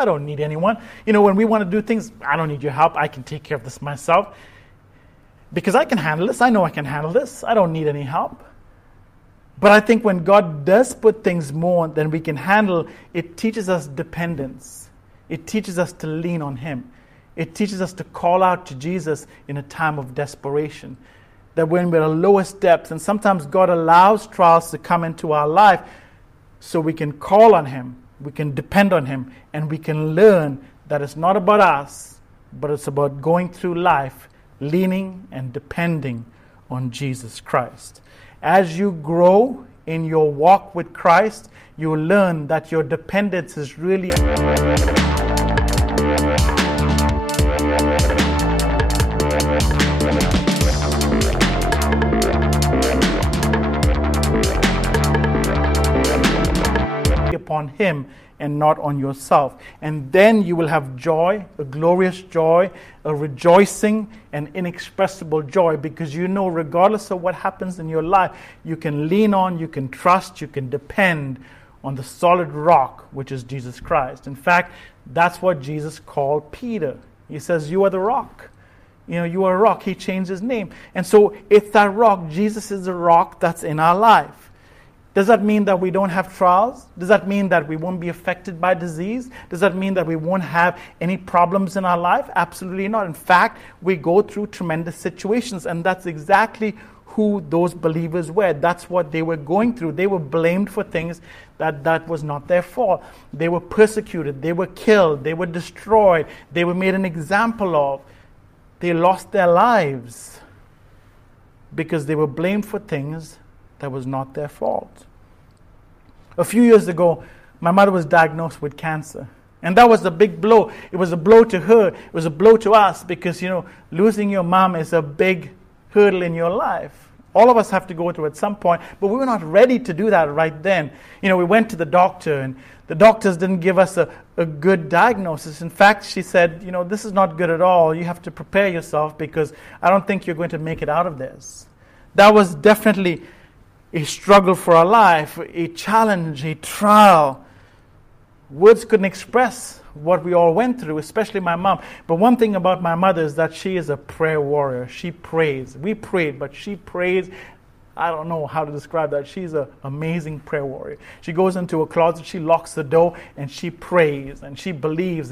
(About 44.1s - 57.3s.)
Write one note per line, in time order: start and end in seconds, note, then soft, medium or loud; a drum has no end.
44.10 50.57 D3 medium
44.10 50.57 A3 medium
44.10 50.57 D4 medium
44.10 50.61 D4 medium
44.10 closed hi-hat medium
44.16 44.35 D2 loud
44.16 50.59 A4 medium
44.16 kick loud
44.16 closed hi-hat medium
44.37 44.75 D2 medium
44.37 closed hi-hat medium
44.57 closed hi-hat medium
44.77 44.96 D2 loud
44.77 kick loud
44.77 open hi-hat medium
44.88 cross-stick medium
44.97 45.16 D2 loud
44.97 snare loud
44.97 clap medium
44.97 closed hi-hat medium
45.17 45.96 A1 medium
45.17 closed hi-hat medium
45.37 closed hi-hat medium
45.57 kick medium
45.57 cross-stick medium
45.68 closed hi-hat soft
45.73 closed hi-hat medium
45.78 kick loud
45.78 closed hi-hat medium
45.98 46.36 D2 medium
45.98 closed hi-hat medium
46.18 closed hi-hat medium
46.38 46.77 D2 medium
46.38 kick loud
46.38 open hi-hat loud
46.49 cross-stick medium
46.58 snare loud
46.58 clap medium
46.58 closed hi-hat medium
46.78 47.17 D2 loud
46.78 closed hi-hat medium
46.89 snare soft
46.98 closed hi-hat medium
47.09 kick medium
47.29 closed hi-hat soft
47.34 closed hi-hat medium
47.39 47.57 D2 loud
47.39 kick loud
47.39 closed hi-hat medium
47.59 47.98 D2 medium
47.59 closed hi-hat medium
47.79 closed hi-hat medium
47.99 48.18 D2 loud
47.99 kick loud
47.99 open hi-hat loud
48.10 cross-stick medium
48.19 48.38 D2 loud
48.19 snare loud
48.19 clap medium
48.19 closed hi-hat medium
48.39 49.18 A1 loud
48.39 closed hi-hat medium
48.59 closed hi-hat medium
48.80 kick medium
48.80 cross-stick medium
48.90 closed hi-hat soft
48.95 closed hi-hat medium
49.00 kick loud
49.00 cross-stick medium
49.00 closed hi-hat medium
49.20 49.59 D2 medium
49.20 closed hi-hat medium
49.31 closed hi-hat soft
49.40 closed hi-hat medium
49.60 49.99 D2 loud
49.60 kick loud
49.60 open hi-hat loud
49.71 cross-stick soft
49.80 snare loud
49.80 clap loud
49.80 closed hi-hat medium
50.00 50.19 D2 loud
50.00 closed hi-hat medium
50.11 snare soft
50.21 50.39 F1 loud
50.21 snare medium
50.21 closed hi-hat medium
50.31 kick medium
50.31 snare medium
50.31 closed hi-hat soft
50.47 snare medium
50.47 closed hi-hat soft
50.56 closed hi-hat medium
50.61 50.70 D2 medium
50.61 57.32 D3 medium
50.61 57.32 A3 medium
50.61 57.32 E4 medium
50.61 53.82 F4 medium
50.61 kick loud
50.61 closed hi-hat medium
50.61 crash loud
50.72 51.10 D2 loud
50.92 closed hi-hat medium
51.01 closed hi-hat medium
51.12 51.30 A1 medium
51.21 kick medium
51.21 open hi-hat medium
51.32 51.71 F1 loud
51.41 snare loud
51.41 clap medium
51.41 closed hi-hat medium
51.62 closed hi-hat medium
51.72 52.11 D2 loud
51.72 cross-stick medium
51.72 closed hi-hat medium
51.82 closed hi-hat medium
51.92 cross-stick medium
52.02 cross-stick medium
52.13 52.31 A1 loud
52.22 closed hi-hat medium
52.33 52.71 D2 loud
52.42 cross-stick soft
52.53 closed hi-hat medium
52.62 closed hi-hat medium
52.73 53.01 C2 medium
52.82 open hi-hat medium
53.02 53.21 F1 loud
53.02 snare loud
53.02 clap loud
53.02 closed hi-hat medium
53.23 53.41 D2 loud
53.23 kick medium
53.23 closed hi-hat medium
53.33 snare soft
53.33 closed hi-hat medium
53.43 53.82 D2 loud
53.43 cross-stick soft
53.43 closed hi-hat medium
53.53 cross-stick medium
53.83 53.92 D2 loud
53.83 57.04 G4 medium
53.83 kick loud
53.83 closed hi-hat medium
53.94 54.32 D2 loud
54.14 closed hi-hat medium
54.23 closed hi-hat medium
54.34 54.52 A1 medium
54.43 kick medium
54.43 open hi-hat medium
54.54 54.93 F1 loud
54.64 snare loud
54.64 clap medium
54.64 closed hi-hat medium
54.84 closed hi-hat medium
54.94 55.33 D2 loud
54.94 cross-stick medium
54.94 closed hi-hat medium
55.04 closed hi-hat medium
55.14 cross-stick medium
55.24 cross-stick medium
55.35 55.53 A1 loud
55.44 closed hi-hat medium
55.55 55.93 D2 medium
55.64 cross-stick medium
55.75 closed hi-hat medium
55.84 closed hi-hat medium
55.95 56.23 C2 medium
56.04 open hi-hat medium
56.24 56.63 F1 loud
56.24 snare loud
56.24 clap medium
56.24 closed hi-hat medium
56.45 kick medium
56.45 closed hi-hat medium
56.55 snare soft
56.55 closed hi-hat medium
56.65 56.84 C2 loud
56.65 cross-stick medium
56.65 closed hi-hat medium
56.75 cross-stick medium
57.05 57.14 D2 loud
57.05 57.32 F4 medium
57.05 kick loud
57.05 closed hi-hat medium
57.16 57.32 D2 loud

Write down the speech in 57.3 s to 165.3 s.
upon Him and not on yourself. And then you will have joy, a glorious joy, a rejoicing, and inexpressible joy because you know, regardless of what happens in your life, you can lean on, you can trust, you can depend on the solid rock, which is Jesus Christ. In fact, that's what Jesus called Peter. He says, You are the rock. You know, you are a rock. He changed his name. And so it's that rock. Jesus is the rock that's in our life. Does that mean that we don't have trials? Does that mean that we won't be affected by disease? Does that mean that we won't have any problems in our life? Absolutely not. In fact, we go through tremendous situations, and that's exactly who those believers were. That's what they were going through. They were blamed for things that that was not their fault. They were persecuted, they were killed, they were destroyed, they were made an example of. They lost their lives because they were blamed for things that was not their fault. A few years ago, my mother was diagnosed with cancer. And that was a big blow. It was a blow to her. It was a blow to us because, you know, losing your mom is a big hurdle in your life. All of us have to go through at some point, but we were not ready to do that right then. You know, we went to the doctor, and the doctors didn't give us a, a good diagnosis. In fact, she said, you know, this is not good at all. You have to prepare yourself because I don't think you're going to make it out of this. That was definitely a struggle for our life, a challenge, a trial. Words couldn't express what we all went through, especially my mom. But one thing about my mother is that she is a prayer warrior. She prays. We prayed, but she prays. I don't know how to describe that. She's an amazing prayer warrior. She goes into a closet, she locks the door, and she prays, and she believes,